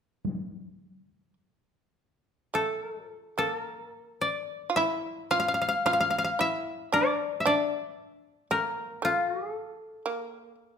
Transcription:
Already playing: D4 D5
0.25 taiko high
2.54 A3 A4
3.09 F3
3.38 A#3 A4
3.57 A#4
4.21 D5
4.70 F4
4.76 E4 E5
5.31 F4 F5
5.40 F5
5.48 F5
5.54 F5
5.62 F5
5.69 F5
5.86 F4 F5
5.93 F5
6.00 F5
6.10 F5
6.18 F5
6.24 F5
6.39 E4 E5
6.92 D4 D5
7.40 E5
7.46 D4 D5
8.51 A3 A#4
8.63 A#3
9.02 A3 F4
9.54 A4
10.06 A#3

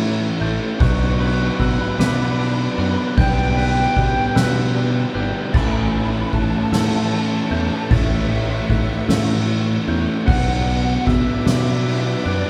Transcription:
Already playing: A2 E3 A3 C#4 E4 F#4 A4 C#5 C#6 E6
0.01 E4, ride
0.40 A1 A2 E3 A3 C#4 E4 A4 G6, ride
0.79 B1 B2 F#3 B3 D4 B4 D5 F#5 C#6 F#6, kick, ride
0.83 D4
0.88 C#6
0.96 C#6
1.03 C#6
1.11 C#6
1.18 B4 C#6, ride
1.26 C#6
1.34 C#6
1.41 C#6
1.48 C#6
1.55 C#6
1.59 B2 F#4 B5 E6, kick, ride
1.67 B5
1.74 B5
1.81 B5
1.89 B5
1.97 B2 F#3 B3 D4 B4 B5 D6, snare, ride
2.07 B5
2.15 B5
2.22 B5
2.31 B5
2.38 D4 B5, ride
2.46 B5
2.53 B5
2.61 B5
2.68 B5
2.76 F#2 F#3 B3 D4 F#4 B5 F#6, ride
2.81 B2 B5
2.91 B5
2.98 B5
3.06 B5
3.14 B1 B2 G3 B3 G5 B5 G6, kick, ride
3.18 G3 B3 D4 G5
3.26 G5
3.33 G5
3.40 G5
3.48 G5
3.56 B4 G5, ride
3.65 G5
3.72 G5
3.79 G5
3.87 G5
3.95 B2 G4 G5 F#6, kick, ride
4.02 G5
4.09 G5
4.18 G5
4.25 G5
4.35 B2 G3 B3 D4 B4 E6, snare, ride
4.75 D4, ride
5.14 G#1 B2 G3 B3 D4 G4 F#6, ride
5.53 A1 A2 E3 A3 C#4 E4 A4 C#5 E5 B5 C#6 A6, kick, crash
5.57 E4
5.64 B5
5.72 B5
5.79 B5
5.88 B5
5.94 B5, ride
6.05 B5
6.12 B5
6.21 B5
6.27 B5
6.33 A2 A5 F#6, kick, ride
6.41 A5
6.49 A5
6.56 A5
6.63 A5
6.71 A2 E3 A3 C#4 E4 A5 E6, snare, ride
6.80 A5
6.88 A5
6.95 A5
7.04 A5
7.12 A5, ride
7.18 A5
7.27 A5
7.34 A5
7.42 A5
7.49 E2 A3 C#4 E4 A5 G6, ride
7.54 A2 E3 A5
7.65 A5
7.72 A5
7.80 A5
7.90 A1 A2 E3 A3 C#4 E4 F#4 E5 A6, kick, ride
7.94 E4
7.99 E5
8.06 E5
8.13 E5
8.21 E5
8.29 E5, ride
8.37 E5
8.44 E5
8.51 E5
8.60 E5
8.68 A2 E5 F#6, kick, ride
8.75 E5
8.83 E5
8.90 E5
8.97 E5
9.08 A2 E3 A3 C#4 E4 E6, snare, ride
9.49 ride
9.87 E2 A2 E3 A3 C#4 E4 G6, ride
10.26 B1 B2 F#3 B3 D4 B4 D5 F#5 D6 F#6, kick, ride
10.30 D4 F#5
10.41 F#5
10.50 F#5
10.56 F#5
10.64 F#5, ride
10.72 F#5
10.79 F#5
10.85 F#5
10.94 F#5
11.02 F#5
11.06 B2 E5 E6, kick, ride
11.13 E5
11.22 E5
11.28 E5
11.37 E5
11.45 B2 F#3 B3 D4 E5 D6, snare, ride
11.51 E5
11.60 E5
11.67 E5
11.75 E5
11.82 E5
11.86 ride
11.91 E5
11.98 E5
12.05 E5
12.14 E5
12.21 E5
12.25 F#2 B2 F#3 B3 D4 D5 F#6, ride
12.32 D5
12.42 D5

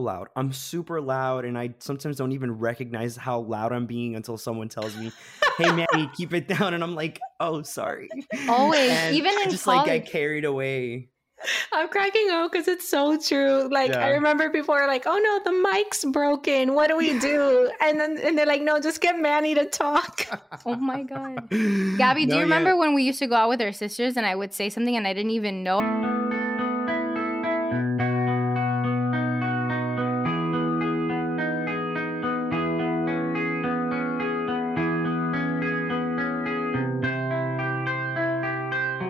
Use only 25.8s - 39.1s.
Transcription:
Already playing: A3 B3 E4 A4
26.03 B3
26.31 A4
26.59 B3
26.88 E4
27.16 A4
27.44 E4
27.71 B2
27.99 B2 F#4
28.28 B3
28.56 F#4
28.84 B3
29.13 D#4
29.41 F#4
29.70 D#4
29.98 B3
30.25 E3 G#4
30.53 B3
30.81 G#4
31.09 B3
31.38 D#4
31.67 G#4
31.95 D#4
32.23 B3
32.51 E3 G#4
32.79 B3
33.07 C#4
33.35 G#4
33.64 B3
33.91 C#4
34.20 G#4
34.48 B3
34.76 E3 G#4
35.05 B3
35.33 C#4
35.62 G#4
35.90 B3
36.18 C#4
36.46 G#4
36.74 C3
37.03 C3 C5
37.31 E4
37.59 G4
37.87 C5
38.16 E4
38.43 G4
38.72 C5
39.01 F#3

